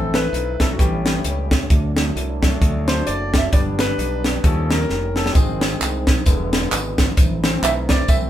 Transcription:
Already playing: fingered electric bass A1, grand piano E3 A3 C4 A4, french horn section E3 A3 C4 E4, tonewheel organ C4 E4 A4 E5
0.14 grand piano B4, snare, closed hi-hat
0.33 fingered electric bass B1, closed hi-hat
0.60 fingered electric bass C2, grand piano A4, kick, snare, closed hi-hat
0.72 grand piano F#4
0.78 fingered electric bass A1, grand piano G3 B3 C#4 G4, french horn section G3 A3 C#4, tonewheel organ A3 G4 C#5, kick, closed hi-hat
1.06 snare, closed hi-hat
1.24 fingered electric bass C#2, closed hi-hat
1.51 kick, snare, closed hi-hat
1.70 fingered electric bass D2, french horn section D3 F#3 D4, tonewheel organ D4 F#4 D5, kick, closed hi-hat
1.97 snare, closed hi-hat
2.16 fingered electric bass C2, closed hi-hat
2.42 grand piano F#3 A3 D4, kick, snare, closed hi-hat
2.61 fingered electric bass D2, kick, closed hi-hat
2.88 grand piano C5, snare, closed hi-hat
3.07 fingered electric bass F#1, grand piano D5, closed hi-hat
3.34 kick, snare, closed hi-hat
3.38 grand piano E5
3.52 fingered electric bass G1, grand piano G3 B3 D4 D5, french horn section G3 B3, tonewheel organ B3 D4 G4 D5, kick, closed hi-hat
3.79 grand piano B4, snare, closed hi-hat
3.98 fingered electric bass B1, closed hi-hat
4.24 snare, closed hi-hat
4.44 fingered electric bass D#2, french horn section D#3 A#3 C#4, grand piano F3 G3 C#4 A4, tonewheel organ A#3 D#4 C#5, kick, closed hi-hat
4.70 grand piano A#4, snare, closed hi-hat
4.89 fingered electric bass F1, snare
5.16 grand piano A4, snare
5.26 grand piano G4, snare
5.34 fingered electric bass G#1, grand piano D#3 G#3 C4 G#4, french horn section G#3 C4 D#4, tonewheel organ G#3 C4 D#4 C5, kick, closed hi-hat, tambourine
5.61 snare, closed hi-hat, tambourine
5.81 fingered electric bass C2, clap, closed hi-hat, tambourine
6.07 kick, snare, closed hi-hat, tambourine
6.26 fingered electric bass E1, grand piano D3 G#3 B3, french horn section E3 G#3 B3 D4, tonewheel organ D4 E4 B4, kick, closed hi-hat, tambourine
6.53 snare, closed hi-hat, tambourine
6.72 fingered electric bass G#1, clap, closed hi-hat, tambourine
6.98 kick, snare, closed hi-hat, tambourine
7.17 fingered electric bass A1, tonewheel organ A3 C4 C5, french horn section A3 C4 E4, kick, closed hi-hat, tambourine
7.44 grand piano E3 A3 C4, snare, closed hi-hat, tambourine
7.62 fingered electric bass B1, grand piano E5, clap, closed hi-hat, tambourine
7.89 grand piano D5, kick, snare, closed hi-hat, tambourine
8.08 fingered electric bass C2, grand piano E3 A3 C4 E5, kick, closed hi-hat, tambourine

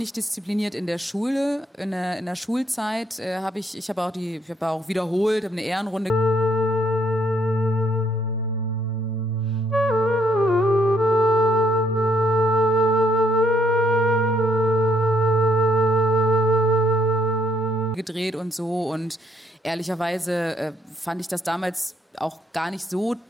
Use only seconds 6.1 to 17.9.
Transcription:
Already playing: ambient pad A2, duduk A4
9.73 duduk C#5
9.91 duduk A4
10.07 duduk A#4
10.21 duduk A4
10.36 duduk G4
10.49 duduk F4
10.63 duduk G4
10.98 duduk A4
11.93 duduk A4
13.43 duduk A#4
14.30 duduk A#4
14.40 duduk A4
17.22 ambient pad A2

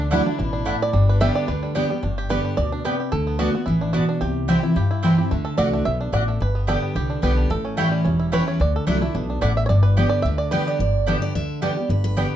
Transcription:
Already playing: upright bass D2, steel-string acoustic guitar D3, five-string banjo A3, fiddle D4
0.00 five-string banjo D4
0.11 steel-string acoustic guitar F#3 A3 D4 E4, mandolin A3 E4 D5 F#5, five-string banjo D4, fiddle E4
0.25 fiddle D4, five-string banjo D4, steel-string acoustic guitar D4 E4
0.38 upright bass A1, steel-string acoustic guitar B2, five-string banjo D4, fiddle E4
0.53 five-string banjo D4
0.65 steel-string acoustic guitar A2, mandolin A3 E4 D5 F#5, five-string banjo A3
0.82 five-string banjo D5
0.87 fiddle E4
0.93 upright bass G1, steel-string acoustic guitar G2, five-string banjo G3, fiddle D4
1.09 five-string banjo B4
1.21 steel-string acoustic guitar D3 G3 B3 G4, mandolin B3 G4 D5 G5, five-string banjo E5
1.35 five-string banjo D5
1.48 upright bass D2, steel-string acoustic guitar D3, five-string banjo B4
1.63 five-string banjo G3
1.75 steel-string acoustic guitar D3 G3 B3 G4, mandolin B3 G4 D5 G5, five-string banjo D4
1.90 five-string banjo G3, steel-string acoustic guitar B3 G4
2.03 upright bass G1, steel-string acoustic guitar G2, five-string banjo D4
2.18 five-string banjo G4
2.29 steel-string acoustic guitar D3 G3 B3 G4, mandolin B3 G4 D5 G5, five-string banjo B4
2.45 five-string banjo D4
2.57 upright bass D2, steel-string acoustic guitar B2, five-string banjo D5
2.72 five-string banjo D4
2.85 steel-string acoustic guitar C3, mandolin B3 G4 D5 G5, five-string banjo B4
3.00 five-string banjo G4
3.12 upright bass D2, steel-string acoustic guitar D3, five-string banjo A4
3.27 five-string banjo B3
3.39 steel-string acoustic guitar D3 A3 B3 F#4, mandolin B3 F#4 D5 A5, five-string banjo F#4
3.54 five-string banjo B3, steel-string acoustic guitar B3 F#4
3.66 upright bass A1, steel-string acoustic guitar E3, five-string banjo E4
3.81 five-string banjo D4
3.93 steel-string acoustic guitar B2, mandolin B3 F#4 D5 A5, five-string banjo F#4
4.09 five-string banjo D4
4.21 upright bass C2, steel-string acoustic guitar C3, five-string banjo G4
4.48 steel-string acoustic guitar E3 G3 C4 E4, mandolin C4 E4 C5 G5, five-string banjo G4
4.63 steel-string acoustic guitar C4 E4, five-string banjo E4
4.76 steel-string acoustic guitar G2, upright bass G2, five-string banjo G4
4.91 five-string banjo E4
5.03 steel-string acoustic guitar E3 G3 C4 E4, mandolin C4 E4 C5 G5, five-string banjo C4
5.18 steel-string acoustic guitar C4 E4, five-string banjo G4
5.31 upright bass D2, steel-string acoustic guitar D3, five-string banjo A3
5.45 five-string banjo A4
5.57 upright bass C2, steel-string acoustic guitar D3 A3 D4 F#4, mandolin A3 F#4 D5 F#5, five-string banjo D5
5.73 five-string banjo A3
5.85 upright bass B1, steel-string acoustic guitar B2, five-string banjo E5
6.01 five-string banjo D4
6.12 upright bass A1, steel-string acoustic guitar A2, mandolin A3 F#4 D5 F#5, five-string banjo D5
6.28 five-string banjo A3
6.40 upright bass G1, steel-string acoustic guitar G2, five-string banjo B4
6.55 five-string banjo B3
6.67 steel-string acoustic guitar D3 G3 B3 G4, mandolin B3 G4 D5 G5, five-string banjo A4
6.82 five-string banjo B3
6.95 upright bass C2, steel-string acoustic guitar D3, five-string banjo G4
7.10 five-string banjo D4
7.22 upright bass B1, steel-string acoustic guitar D3 G3 B3 G4, mandolin B3 G4 D5 G5, five-string banjo B4
7.37 five-string banjo D4
7.50 upright bass A1, steel-string acoustic guitar A2, five-string banjo A4
7.65 five-string banjo C#4
7.77 steel-string acoustic guitar E3 G3 C#4 E4, mandolin A3 E4 C#5 G5, five-string banjo E4
7.92 five-string banjo G3
8.05 upright bass E1, steel-string acoustic guitar E2, five-string banjo C#4
8.20 five-string banjo E4
8.32 steel-string acoustic guitar E3 G3 C#4 E4, mandolin A3 E4 C#5 G5, five-string banjo B4
8.48 five-string banjo C#5
8.60 upright bass D2, steel-string acoustic guitar D3, five-string banjo D5
8.76 five-string banjo A4
8.87 upright bass C2, steel-string acoustic guitar F#3 A3 D4 E4, mandolin A3 E4 D5 F#5, five-string banjo D4
9.01 five-string banjo A3, steel-string acoustic guitar D4 E4
9.15 upright bass B1, steel-string acoustic guitar B2, five-string banjo D4
9.30 five-string banjo D4
9.41 upright bass A1, steel-string acoustic guitar A2, mandolin A3 E4 D5 F#5, five-string banjo D5
9.57 five-string banjo E5
9.66 upright bass G1, steel-string acoustic guitar G2, five-string banjo C#5 D5
9.83 five-string banjo B4
9.97 steel-string acoustic guitar D3 G3 B3 G4, mandolin B3 G4 D5 G5, five-string banjo G4
10.10 five-string banjo D5
10.22 upright bass D2, steel-string acoustic guitar D3, five-string banjo E5
10.38 five-string banjo D5
10.51 steel-string acoustic guitar D3 G3 B3 G4 B4, mandolin B3 G4 D5 G5, five-string banjo B4
10.67 five-string banjo G4, steel-string acoustic guitar D5
10.79 upright bass G1, steel-string acoustic guitar G2 D5
11.07 steel-string acoustic guitar D3 G3 B3 G4 E5, five-string banjo G3 B3 D4, mandolin B3 G4 D5 G5
11.22 steel-string acoustic guitar D5
11.34 upright bass D2, steel-string acoustic guitar D3 E5
11.62 steel-string acoustic guitar D3 G3 B3 G4 D5, five-string banjo G3 B3 D4, mandolin B3 G4 D5 G5
11.77 steel-string acoustic guitar B3 G4
11.89 upright bass G1, steel-string acoustic guitar G2 B4
12.04 steel-string acoustic guitar B4
12.17 steel-string acoustic guitar D3 G3 B3 G4, five-string banjo G3 B3 D4, mandolin B3 G4 D5 G5

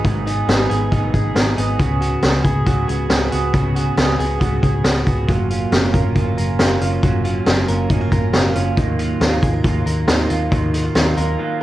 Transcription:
Already playing: clean electric guitar B3 D#4 G#4
0.04 picked electric bass G#1, clean electric guitar G#2 D#3 F#3 B3 D#4 G#4, kick, closed hi-hat
0.25 clean electric guitar F#3 B3 D#4 G#4, closed hi-hat
0.47 picked electric bass G#1, clean electric guitar F#3 B3 D#4 G#4, snare, closed hi-hat
0.69 picked electric bass G#1, clean electric guitar F#3 B3 D#4 G#4, closed hi-hat
0.91 picked electric bass G#1, clean electric guitar G#2 D#3 F#3 B3 D#4 G#4, kick, closed hi-hat
1.13 picked electric bass G#1, clean electric guitar F#3 B3 D#4 G#4, kick, closed hi-hat
1.34 picked electric bass G#1, clean electric guitar F#3 B3 D#4 G#4, snare, closed hi-hat
1.57 picked electric bass G#1, clean electric guitar F#3 B3 D#4 G#4, closed hi-hat
1.79 picked electric bass C#2, clean electric guitar C#3 F#3 B3 F#4 G#4, kick, closed hi-hat
2.00 clean electric guitar B3 F#4 G#4, closed hi-hat
2.22 picked electric bass C#2, clean electric guitar F#3 B3 F#4 G#4, snare, closed hi-hat
2.45 picked electric bass C#2, clean electric guitar B3 F#4 G#4, kick, closed hi-hat
2.66 picked electric bass C#2, clean electric guitar C#3 F#3 B3 F#4 G#4, kick, closed hi-hat
2.88 picked electric bass C#2, clean electric guitar B3 F#4 G#4, closed hi-hat
3.09 picked electric bass C#2, clean electric guitar F#3 B3 F#4 G#4, snare, closed hi-hat
3.31 picked electric bass C#2, clean electric guitar B3 F#4 G#4, closed hi-hat
3.53 picked electric bass C#2, clean electric guitar C#3 F#3 B3 F#4 G#4, kick, closed hi-hat
3.75 clean electric guitar B3 F#4 G#4, closed hi-hat
3.97 picked electric bass C#2, clean electric guitar F#3 B3 F#4 G#4, snare, closed hi-hat
4.18 picked electric bass C#2, clean electric guitar B3 F#4 G#4, closed hi-hat
4.39 picked electric bass C#2, clean electric guitar C#3 F#3 B3 F#4 G#4, kick, closed hi-hat
4.60 picked electric bass C#2, clean electric guitar B3 F#4 G#4, kick, closed hi-hat
4.83 picked electric bass C#2, clean electric guitar F#3 B3 F#4 G#4, snare, closed hi-hat
5.05 picked electric bass C#2, clean electric guitar B3 F#4 G#4, kick, closed hi-hat
5.27 picked electric bass F#1, clean electric guitar F#3 A#3 C#4 F4, kick, closed hi-hat
5.49 clean electric guitar A#3 C#4 F4, closed hi-hat
5.71 picked electric bass F#1, clean electric guitar F#3 A#3 C#4 F4, snare, closed hi-hat
5.93 picked electric bass F#1, clean electric guitar A#3 C#4 F4 A#4, kick, closed hi-hat
6.15 picked electric bass F#1, clean electric guitar F#3 A#3 C#4 F4, kick, closed hi-hat
6.36 picked electric bass F#1, clean electric guitar A#3 C#4 F4 A#4, closed hi-hat
6.58 picked electric bass F#1, clean electric guitar F#3 A#3 C#4 F4, snare, closed hi-hat
6.81 picked electric bass F#1, clean electric guitar A#3 C#4 F4, closed hi-hat
7.03 picked electric bass F#1, clean electric guitar F#3 A#3 C#4 F4, kick, closed hi-hat
7.24 clean electric guitar A#3 C#4 F4, closed hi-hat
7.45 picked electric bass F#1, clean electric guitar F#3 A#3 C#4 F4, snare, closed hi-hat
7.66 picked electric bass F#1, clean electric guitar A#3 C#4 F4 A#4, closed hi-hat
7.89 picked electric bass F#1, clean electric guitar F#3 A#3 C#4 D#4 F4, kick, closed hi-hat
8.01 clean electric guitar F4
8.10 picked electric bass F#1, clean electric guitar A#3 C#4 F4 A#4, kick, closed hi-hat
8.32 picked electric bass F#1, clean electric guitar F#3 A#3 C#4 F4, snare, closed hi-hat
8.54 picked electric bass F#1, clean electric guitar A#3 C#4 F4, closed hi-hat
8.76 picked electric bass D#2, clean electric guitar D#3 F#3 A#3 F4, kick, closed hi-hat
8.98 clean electric guitar F#3 A#3 F4, closed hi-hat
9.20 picked electric bass D#2, clean electric guitar D#3 F#3 A#3 D#4 F4, snare, closed hi-hat
9.42 picked electric bass D#2, clean electric guitar F#3 A#3 F4 G#4, kick, closed hi-hat
9.53 clean electric guitar A#4
9.64 picked electric bass D#2, clean electric guitar D#3 F#3 A#3 F4, kick, closed hi-hat
9.84 picked electric bass D#2, clean electric guitar F#3 A#3 F4 A#4, closed hi-hat
10.07 picked electric bass D#2, clean electric guitar D#3 F#3 A#3 D#4 F4, snare, closed hi-hat
10.29 picked electric bass D#2, clean electric guitar F#3 A#3 F4, closed hi-hat
10.50 picked electric bass D#2, clean electric guitar D#3 F#3 A#3 F4, kick, closed hi-hat
10.73 clean electric guitar F#3 A#3 D#4 F4, closed hi-hat
10.85 clean electric guitar F4
10.95 picked electric bass D#2, clean electric guitar D#3 F#3 A#3 D#4 F4, snare, closed hi-hat
11.17 picked electric bass D#2, clean electric guitar F#3 A#3 F4 A#4, closed hi-hat
11.39 clean electric guitar D#3 F#3 A#3 F4

